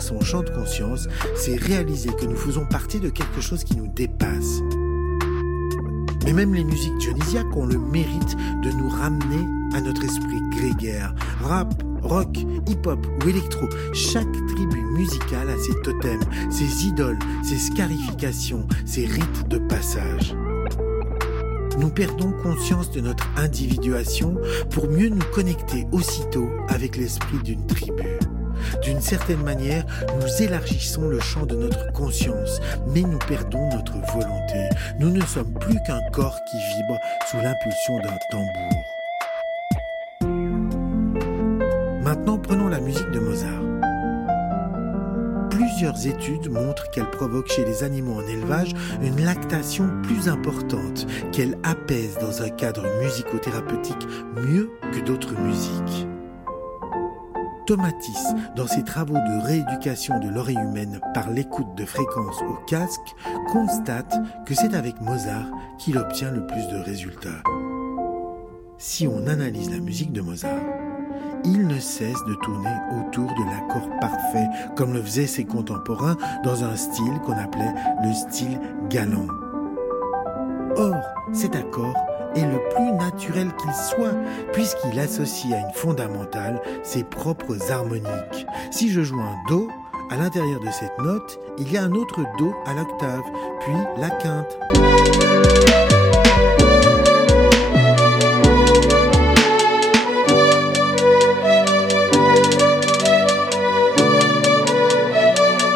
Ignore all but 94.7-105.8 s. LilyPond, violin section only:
\new Staff \with { instrumentName = "Violin section" } { \time 4/4 \key g \lydian \tempo 4 = 130 b'4 d''8 d''8 e''8 d''8 b'4 | d''4 d''8 b'4 e''8 d''8 d''8 | b'4 d''8 a'2 b'8 | d''4 d''8 b'4 e''8 d''8 d''8 |
b'4 d''8 d''8 e''8 d''8 b'4 | d''4 d''8 b'4 e''8 d''8 d''8 | }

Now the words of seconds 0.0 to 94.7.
son champ de conscience, c'est réaliser que nous faisons partie de quelque chose qui nous dépasse. Mais même les musiques dionysiaques ont le mérite de nous ramener à notre esprit grégaire. Rap, rock, hip-hop ou électro, chaque tribu musicale a ses totems, ses idoles, ses scarifications, ses rites de passage nous perdons conscience de notre individuation pour mieux nous connecter aussitôt avec l'esprit d'une tribu. D'une certaine manière, nous élargissons le champ de notre conscience, mais nous perdons notre volonté. Nous ne sommes plus qu'un corps qui vibre sous l'impulsion d'un tambour. Maintenant, prenons la musique de Mozart. Plusieurs études montrent qu'elle provoque chez les animaux en élevage une lactation plus importante, qu'elle apaise dans un cadre musicothérapeutique mieux que d'autres musiques. Tomatis, dans ses travaux de rééducation de l'oreille humaine par l'écoute de fréquences au casque, constate que c'est avec Mozart qu'il obtient le plus de résultats. Si on analyse la musique de Mozart, il ne cesse de tourner autour de l'accord parfait, comme le faisaient ses contemporains dans un style qu'on appelait le style galant. Or, cet accord est le plus naturel qu'il soit, puisqu'il associe à une fondamentale ses propres harmoniques. Si je joue un Do, à l'intérieur de cette note, il y a un autre Do à l'octave, puis la quinte,